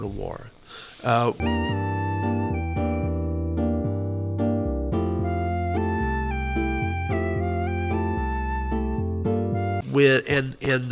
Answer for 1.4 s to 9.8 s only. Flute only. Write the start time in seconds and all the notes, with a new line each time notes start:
1.46 A#5
1.73 A5
2.54 G5
5.23 F5
5.77 A5
6.31 G5
7.12 E5
7.41 F5
7.67 G5
7.93 A5
9.53 F5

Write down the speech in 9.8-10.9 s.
when and and